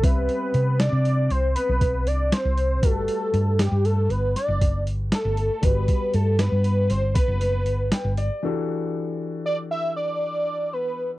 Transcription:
<<
  \new Staff \with { instrumentName = "Analog synth lead" } { \time 11/8 \key g \major \tempo 4 = 118 b'4. d''4 c''8 b'4 d''8 c''4 | a'4. g'8 a'8 b'8 d''4 r8 a'4 | b'4 a'8 b'4 c''8 b'2 r8 | r2 d''8 e''8 d''4. b'8. r16 | }
  \new Staff \with { instrumentName = "Grand piano" } { \time 11/8 \key g \major << { r1 r4. | r1 r4. | r1 r8 g''8 d''8 | r1 r4. | } \\ { <g c' e''>1~ <g c' e''>4. | <g fis' b'>1~ <g fis' b'>4. | <g fis' b'>1~ <g fis' b'>4. | <e d' fis' g' a'>1~ <e d' fis' g' a'>4. | } >> }
  \new Staff \with { instrumentName = "Fingered electric bass" } { \clef bass \time 11/8 \key g \major c,8 r8 c8. c8. c,8 r16 b,,8. c,8 r16 c,8. | g,,8 r8 g,8. g,8. g,,8 r16 fis,,8. g,,8 r16 g,,8 r16 | g,,8 r8 g,8. g,8. g,,8 r16 fis,,8. g,,8 r16 g,,8 r16 | r1 r4. | }
  \new DrumStaff \with { instrumentName = "Drums" } \drummode { \time 11/8 <hh bd>8 hh8 hh8 <hh sn>8 hh8 hh8 hh8 <hh bd>8 hh8 <hh sn>8 hh8 | <hh bd>8 hh8 hh8 <hh sn>8 hh8 hh8 <hh sn>8 <hh bd>8 hh8 <hh sn>8 hh8 | <hh bd>8 <hh bd>8 hh8 <hh sn>8 hh8 <hh sn>8 <hh bd>8 <hh sn>8 hh8 <hh sn>8 hh8 | r4. r4. r4. r4 | }
>>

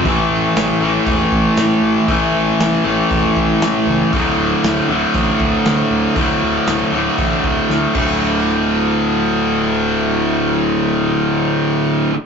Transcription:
<<
  \new Staff \with { instrumentName = "Distorted electric guitar" } { \clef bass \time 4/4 \key a \phrygian \tempo 4 = 118 <a, e a>4. <a, e a>2~ <a, e a>8 | <a, e a>4. <a, e a>2~ <a, e a>8 | <d, a, d>4. <d, a, d>2~ <d, a, d>8 | <d, a, d>4. <d, a, d>2 <d, a, d>8~ |
<d, a, d>1~ | <d, a, d>1 | }
  \new Staff \with { instrumentName = "Distorted electric guitar" } { \clef bass \time 4/4 \key a \phrygian <a, e a>4. <a, e a>2~ <a, e a>8 | <a, e a>4. <a, e a>2~ <a, e a>8 | <d, a, d>4. <d, a, d>2~ <d, a, d>8 | <d, a, d>4. <d, a, d>2 <d, a, d>8~ |
<d, a, d>1~ | <d, a, d>1 | }
  \new Staff \with { instrumentName = "Picked electric bass" } { \clef bass \time 4/4 \key a \phrygian a,,8 a,,8 a,,8 a,,8 e,,8 a,,8 a,8 a,,8 | a,,8 a,,8 a,,8 a,,8 e,,8 a,,8 a,8 cis,8 | d,,8 d,,8 d,,8 d,,8 a,,8 d,,8 d,8 d,,8 | d,,8 d,,8 d,,8 d,,8 a,,8 d,,8 d,8 d,,8~ |
d,,1~ | d,,1 | }
  \new DrumStaff \with { instrumentName = "Drums" } \drummode { \time 4/4 <hho bd>4 <hho sn>4 <hho bd>8 bd8 <hho sn>4 | <hho bd>4 <hho sn>4 <hho bd>8 bd8 <hho sn>4 | <hho bd>4 <hho sn>4 <hho bd>8 bd8 <hho sn>4 | <hho bd>4 <hho sn>4 <hho bd>8 bd8 sn8 <cymc bd>8 |
r4 r4 r4 r4 | r4 r4 r4 r4 | }
>>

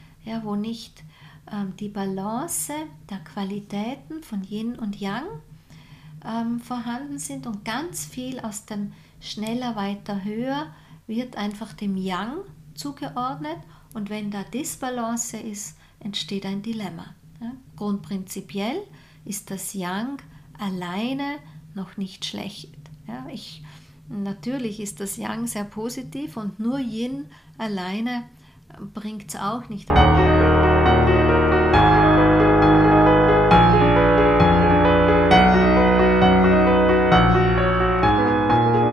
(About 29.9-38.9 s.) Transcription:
<<
  \new Staff \with { instrumentName = "Grand piano" } { \time 4/4 \key ees \minor \tempo 4 = 133 << { ges''4 r2. | aes''4 r2. | aes''4 r2. | fis''4 r2. |
ges''4 r4 aes''4 aes''4 | } \\ { r8 ges'8 bes'8 ges'8 ges''8 ges'8 bes'8 ges'8 | r8 aes'8 ces''8 aes'8 aes''8 aes'8 ces''8 aes'8 | r8 aes'8 ces''8 aes'8 aes''8 aes'8 ces''8 aes'8 | r8 fis'8 b'8 fis'8 fis''8 fis'8 b'8 fis'8 |
r8 ges'8 des''8 ges'8 r8 aes'8 r8 aes'8 | } >> }
  \new Staff \with { instrumentName = "Grand piano" } { \clef bass \time 4/4 \key ees \minor \tuplet 3/2 { <ees,, ees,>4 ees'8 } r4 \tuplet 3/2 { bes,4 ees'8 } r4 | \tuplet 3/2 { <aes,, aes,>4 ees'8 } r4 \tuplet 3/2 { ees4 ees'8 } r4 | \tuplet 3/2 { bes,,4 d'8 } r4 \tuplet 3/2 { f,4 d'8 } r4 | \tuplet 3/2 { b,,4 dis'8 } r4 \tuplet 3/2 { fis,4 dis'8 } r4 |
bes,,2 \tuplet 3/2 { aes,8 ces'4 bes,8 bes8 d'8 } | }
>>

